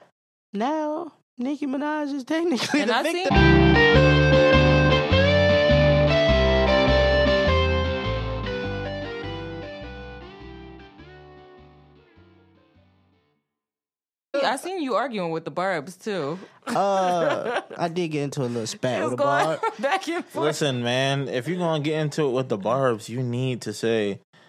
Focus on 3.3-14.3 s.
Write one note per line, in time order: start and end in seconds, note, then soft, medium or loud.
3.35 3.78 C#2 medium
3.35 3.70 G2 medium
3.35 3.70 E3 medium
3.35 3.72 G4 medium
3.74 3.92 G2 medium
3.74 3.92 D3 medium
3.74 3.96 A#4 medium
3.94 4.37 D2 medium
3.94 4.29 D3 medium
3.94 4.29 A3 medium
3.94 4.17 D4 medium
3.94 4.17 F#4 medium
3.94 4.17 C5 medium
3.94 4.32 C5 loud
4.32 4.51 D3 medium
4.32 4.51 A3 medium
4.32 5.00 D4 medium
4.32 5.00 F#4 medium
4.32 5.00 C5 medium
4.32 4.52 C5 medium
4.52 4.96 D2 medium
4.52 4.87 D3 medium
4.52 4.87 B3 medium
4.52 4.90 C5 medium
4.90 5.09 D3 medium
4.90 5.09 A3 medium
4.90 4.97 C5 loud
5.10 5.54 F#2 medium
5.10 5.45 D3 medium
5.10 5.46 A3 loud
5.10 6.05 D5 loud
5.49 5.68 D3 medium
5.49 5.68 A3 medium
5.69 6.13 D2 medium
5.69 6.04 D3 medium
5.69 6.04 B3 medium
6.07 6.26 D3 medium
6.07 6.27 A3 medium
6.07 6.68 E5 loud
6.28 6.71 C2 medium
6.28 6.63 C3 medium
6.28 6.63 G3 medium
6.28 7.30 C4 medium
6.28 7.30 E4 medium
6.28 7.30 A#4 medium
6.67 6.85 C3 medium
6.67 6.85 G3 medium
6.67 6.87 D5 loud
6.87 7.30 C2 medium
6.87 7.22 C3 medium
6.87 7.22 A3 medium
6.87 7.26 D5 medium
7.25 7.44 C3 medium
7.25 7.44 G3 medium
7.25 7.48 D5 loud
7.45 7.89 E2 medium
7.45 7.80 C3 medium
7.45 7.80 G3 medium
7.45 8.46 C5 medium
7.84 8.03 C3 medium
7.84 8.03 G3 medium
8.04 8.48 A1 medium
8.04 8.39 C3 medium
8.04 8.39 A3 loud
8.43 8.62 C3 medium
8.43 8.62 G3 medium
8.43 8.86 B4 loud
8.63 9.07 G1 medium
8.63 8.98 G2 medium
8.63 8.98 D3 medium
8.63 8.87 B3 medium
8.63 8.87 F4 medium
8.63 8.87 G4 medium
8.85 9.04 D5 medium
9.01 9.20 G2 medium
9.01 9.20 D3 medium
9.01 9.69 B3 medium
9.01 9.69 F4 medium
9.01 9.69 G4 medium
9.01 9.24 A#4 medium
9.23 9.66 G1 medium
9.23 9.57 G2 medium
9.23 9.57 E3 loud
9.23 9.63 B4 medium
9.62 9.79 G2 medium
9.62 9.80 D3 medium
9.62 9.81 D5 loud
9.81 10.24 B1 loud
9.81 10.16 G2 medium
9.81 10.17 D3 medium
9.81 10.18 B4 medium
10.21 10.38 G2 medium
10.21 10.39 D3 medium
10.21 10.79 G4 medium
10.40 10.83 B1 medium
10.40 10.75 G2 medium
10.40 10.75 E3 medium
10.78 10.97 G2 medium
10.78 10.97 D3 medium
10.78 10.85 G4 medium
10.98 11.41 D2 medium
10.98 11.33 D3 medium
10.98 11.33 A3 medium
10.98 12.00 C4 medium
10.98 11.99 D4 medium
10.98 12.00 F#4 medium
10.98 12.12 F#4 medium
11.36 11.55 D3 medium
11.36 11.55 A3 medium
11.57 12.01 D2 medium
11.57 11.92 D3 medium
11.57 11.92 B3 medium
11.96 12.14 D3 medium
11.96 12.14 A3 medium
11.96 12.17 A#4 medium
12.12 12.50 D3 medium
12.12 12.51 A3 loud
12.12 12.71 E4 medium
12.17 12.59 F#2 loud
12.17 12.36 F4 medium
12.38 12.56 A#4 medium
12.55 12.73 D3 medium
12.55 12.73 A3 medium
12.55 12.75 C5 medium
12.74 13.18 F#2 medium
12.74 13.09 D3 medium
12.74 13.09 B3 loud
12.74 13.23 D5 loud
13.12 13.31 D3 medium
13.12 13.31 A3 medium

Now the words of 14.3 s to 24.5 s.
seen I seen you arguing with the Barbs too. uh, I did get into a little spat with the going bar. back and forth. Listen, man, if you're gonna get into it with the barbs, you need to say